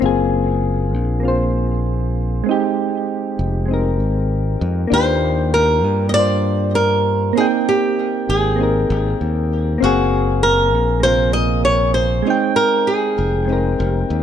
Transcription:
0.00 fingered electric bass F#1, synth keys A#3 C4 F4
0.06 synth keys G#4
0.94 fingered electric bass A#1
1.20 synth keys A#3 C4
1.25 synth keys F4 C5
2.44 synth keys G#3 C4
2.49 synth keys D#4 G4
3.39 fingered electric bass F1
3.66 synth keys G#3 C4
3.71 synth keys D#4 A#4
4.00 fingered electric bass G#1
4.61 fingered electric bass F2
4.87 synth keys A#3 D4
4.92 fingered electric bass D#2, synth keys F4 G4, nylon-string guitar C5
5.54 nylon-string guitar A#4
5.84 fingered electric bass G2
6.09 synth keys A#3, nylon-string guitar D#5
6.13 synth keys D4 F4, nylon-string guitar D5
6.19 synth keys C5
6.75 nylon-string guitar A#4
7.33 synth keys A#3 C4
7.37 synth keys D#4 G5, nylon-string guitar G#4
7.69 nylon-string guitar G4
8.29 fingered electric bass G#1, nylon-string guitar G#4
8.56 synth keys A#3 C4
8.61 synth keys D#4 A#4
8.90 fingered electric bass G#1
9.21 fingered electric bass D#2
9.78 synth keys A#3 C4
9.82 fingered electric bass F#1, nylon-string guitar F#4, synth keys G#4 F5
10.43 nylon-string guitar A#4
10.74 fingered electric bass A#1
11.00 synth keys C3 A#3, nylon-string guitar C5
11.05 synth keys F4 A#4
11.33 nylon-string guitar D#5
11.65 nylon-string guitar C#5
11.94 nylon-string guitar C5
12.22 synth keys G#3 C4
12.27 synth keys D#4 G5
12.56 nylon-string guitar A#4
12.87 nylon-string guitar G#4
13.19 fingered electric bass F1
13.45 synth keys G#3 C4
13.50 synth keys D#4 A#4
13.80 fingered electric bass F1
13.84 nylon-string guitar G4
14.10 fingered electric bass D#2

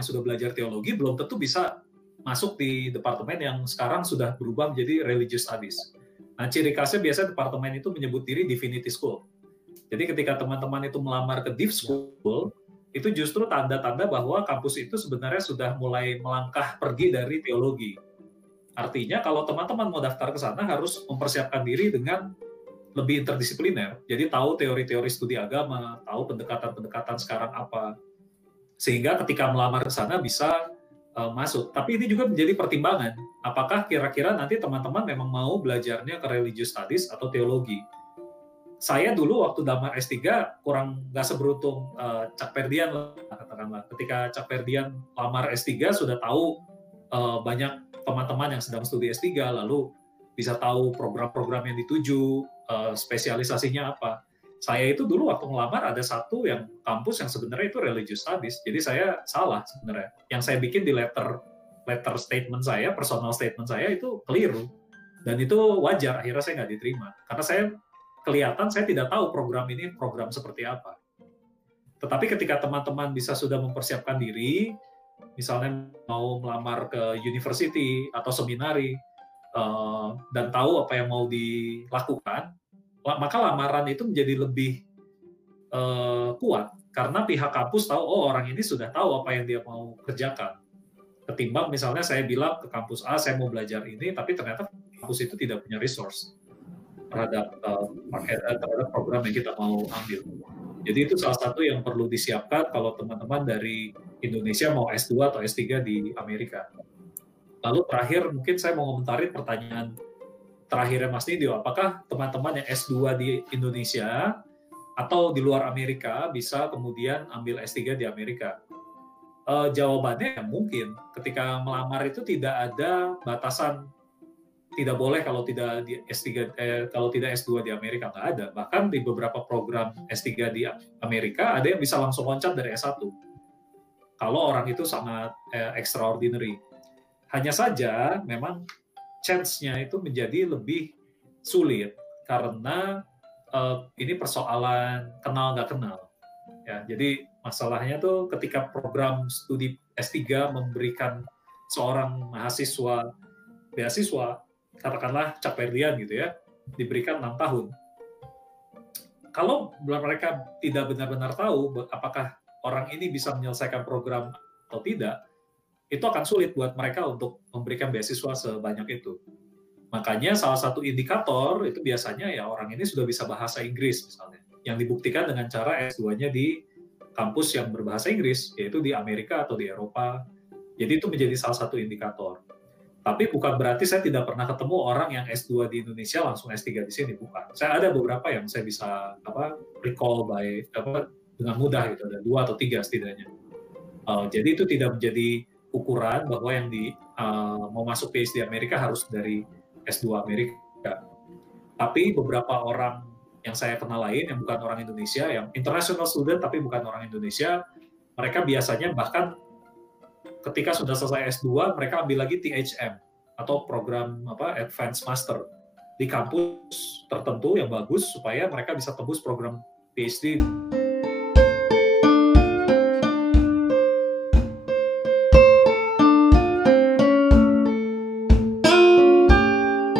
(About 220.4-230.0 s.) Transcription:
Already playing: steel-string acoustic guitar D2
220.72 steel-string acoustic guitar C4
221.03 steel-string acoustic guitar A4
221.36 steel-string acoustic guitar D2 C5, kick
221.70 steel-string acoustic guitar A4
222.03 steel-string acoustic guitar D4
222.35 steel-string acoustic guitar D2 F4, kick
222.68 steel-string acoustic guitar C4
223.02 steel-string acoustic guitar D4
223.34 steel-string acoustic guitar D2, kick
223.70 steel-string acoustic guitar C5
224.33 steel-string acoustic guitar D2, kick
224.68 steel-string acoustic guitar C5
225.05 steel-string acoustic guitar C5
225.33 steel-string acoustic guitar D2 C5, kick
225.66 steel-string acoustic guitar A4
225.99 steel-string acoustic guitar D4
226.32 steel-string acoustic guitar D2 F4, kick
226.65 steel-string acoustic guitar C4
226.99 steel-string acoustic guitar C#4
227.31 steel-string acoustic guitar A2 A3, kick
227.65 steel-string acoustic guitar A4
228.29 steel-string acoustic guitar A2, kick
228.64 steel-string acoustic guitar F4
228.97 steel-string acoustic guitar C#4
229.28 steel-string acoustic guitar A2 G4, kick
229.96 steel-string acoustic guitar A4

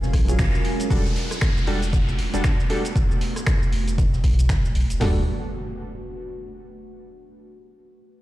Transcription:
Already playing: ambient pad F#3 G#3 C#4 F4 A#4
0.03 snare, cabasa
0.13 sub bass A#1, kick, cross-stick, closed hi-hat, open hi-hat
0.28 synth keys F#3 C#4 F4 G#4, closed hi-hat, cabasa
0.39 sub bass A#1, finger snap, kick, snare, closed hi-hat, cabasa
0.55 snare, cabasa
0.65 closed hi-hat, open hi-hat
0.80 closed hi-hat, cabasa
0.90 sub bass E1, synth keys G3 D4 F#4 A4, ambient pad A3 D4 F#4 G4 B4, kick, closed hi-hat, downlifter, cabasa
1.05 snare, cabasa
1.16 closed hi-hat, open hi-hat
1.31 cross-stick, closed hi-hat, cabasa
1.41 finger snap, kick, cross-stick, snare, closed hi-hat, cabasa
1.57 cabasa
1.67 sub bass E1, synth keys G3 D4 F#4 A4, closed hi-hat, open hi-hat
1.82 closed hi-hat, cabasa
1.93 kick, closed hi-hat, cabasa
2.09 cabasa
2.19 sub bass E1, closed hi-hat, open hi-hat
2.34 sub bass E1, synth keys G3 D4 F#4 A4, closed hi-hat, cabasa
2.44 finger snap, kick, snare, closed hi-hat, cabasa
2.60 snare, cabasa
2.70 synth keys G3 D4 F#4 A4, closed hi-hat, open hi-hat
2.85 closed hi-hat, cabasa
2.96 sub bass E1, kick, closed hi-hat, cabasa
3.11 cabasa
3.21 closed hi-hat, open hi-hat
3.36 cross-stick, closed hi-hat, cabasa
3.46 finger snap, kick, cross-stick, snare, closed hi-hat, cabasa
3.63 cabasa
3.73 sub bass E1, closed hi-hat, open hi-hat
3.88 closed hi-hat, cabasa
3.98 kick, closed hi-hat, cabasa
4.13 snare, cabasa
4.24 sub bass B1, kick, closed hi-hat, open hi-hat
4.39 closed hi-hat, cabasa
4.49 finger snap, kick, snare, closed hi-hat, cabasa
4.65 sub bass D1, snare, cabasa
4.75 sub bass B1, closed hi-hat, open hi-hat
4.90 sub bass E1, closed hi-hat, cabasa
5.00 sub bass E1, synth keys G3 D4 F#4 A4, snare, floor tom, open hi-hat, impact

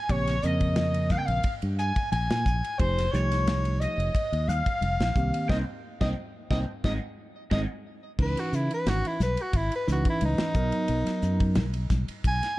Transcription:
Already playing: soprano saxophone G#5
0.09 fingered electric bass A#1, tine electric piano C#3 A#3 C4 G4, soprano saxophone C#5, overdriven electric guitar C#5, kick, ride
0.27 snare, ride
0.42 fingered electric bass F2, tine electric piano C#3 A#3 C4 A#4, soprano saxophone D#5, overdriven electric guitar D#5, hi-hat pedal
0.60 kick, ride
0.76 snare, ride, muted conga, high conga
0.94 ride
1.09 soprano saxophone F5, overdriven electric guitar F5, kick, snare, hi-hat pedal, high conga
1.18 soprano saxophone G5, overdriven electric guitar G5
1.26 fingered electric bass A#1, soprano saxophone F5, overdriven electric guitar F5, ride
1.43 muted fingered electric bass stroke, kick, ride, muted conga
1.62 fingered electric bass G2, ride
1.79 soprano saxophone G#5, overdriven electric guitar G#5, hi-hat pedal
1.96 kick, ride
2.12 fingered electric bass A#1, soprano saxophone G#5, overdriven electric guitar G#5, ride, high conga
2.30 fingered electric bass A#2, snare, ride
2.46 fingered electric bass A#1, kick, hi-hat pedal
2.64 ride
2.79 fingered electric bass F1, tine electric piano F3 A3 D#4 G4, soprano saxophone C5, overdriven electric guitar C5, kick, ride, muted conga
2.98 snare, ride
3.12 fingered electric bass C2, tine electric piano F3 A3 D#4 G4, soprano saxophone C#5, overdriven electric guitar C#5, hi-hat pedal
3.32 snare, ride
3.47 snare, ride, muted conga, high conga
3.65 ride
3.80 soprano saxophone D#5, overdriven electric guitar D#5, hi-hat pedal
3.98 fingered electric bass F1, ride
4.15 kick, ride, muted conga
4.32 fingered electric bass D#2, ride
4.48 soprano saxophone F5, overdriven electric guitar F5, hi-hat pedal, muted conga, high conga
4.66 kick, ride
4.81 fingered electric bass F1, ride, high conga
5.00 fingered electric bass A#1, snare, ride
5.15 fingered electric bass C2, tine electric piano D#3 A#3 C4 G4, kick, hi-hat pedal
5.34 ride
5.49 fingered electric bass C2, tine electric piano A#3 C4 D#4, overdriven electric guitar C5 D#5 G5, soprano saxophone D#5, kick, snare, high conga
6.01 fingered electric bass C2, tine electric piano A#3 C4 D#4, overdriven electric guitar C5 D#5 G5, soprano saxophone D#5, kick, snare, high conga
6.50 fingered electric bass C2, tine electric piano A#3 C4 D#4, overdriven electric guitar C5 D#5 G5, soprano saxophone D#5, kick, snare, high conga
6.84 fingered electric bass G#1, tine electric piano G#3 C4 D#4, soprano saxophone D#5, overdriven electric guitar D#5 F#5 G#5, kick, snare, high conga
7.51 fingered electric bass G#1, tine electric piano G#3 C4 D#4, overdriven electric guitar D#5 F#5 G#5, soprano saxophone D#5, kick, snare, high conga
8.19 fingered electric bass C#2, tine electric piano E3 C#4 D#4 B4, soprano saxophone B4, kick, crash, muted conga
8.37 soprano saxophone F#4, snare, ride
8.53 fingered electric bass C#3, soprano saxophone E4, hi-hat pedal
8.71 soprano saxophone B4, ride
8.87 fingered electric bass G#1, soprano saxophone F#4, snare, ride, muted conga, high conga
9.05 soprano saxophone E4, ride
9.20 fingered electric bass B1, soprano saxophone B4, snare, hi-hat pedal, high conga
9.37 ride
9.42 soprano saxophone F#4
9.53 fingered electric bass G#1, soprano saxophone E4, kick, ride, muted conga
9.72 soprano saxophone B4, ride
9.88 fingered electric bass C#2, tine electric piano E3 C#4 D#4 B4, snare, hi-hat pedal, muted conga
9.92 soprano saxophone F#4
10.05 kick, ride
10.09 soprano saxophone E4
10.21 fingered electric bass C#2, ride, high conga
10.25 soprano saxophone D#4
10.38 muted fingered electric bass stroke, snare, ride
10.54 fingered electric bass B1, tine electric piano F#3 B3 D#4 A#4, kick, hi-hat pedal
10.72 ride
10.88 fingered electric bass B1, ride, muted conga
11.07 snare, ride
11.22 fingered electric bass F#2, hi-hat pedal
11.40 kick, ride
11.55 fingered electric bass B1, snare, ride, muted conga, high conga, low conga
11.74 ride
11.90 fingered electric bass B1, kick, snare, hi-hat pedal, high conga
12.08 muted fingered electric bass stroke, ride
12.24 fingered electric bass B1, soprano saxophone G#5, kick, ride, muted conga
12.43 snare, ride

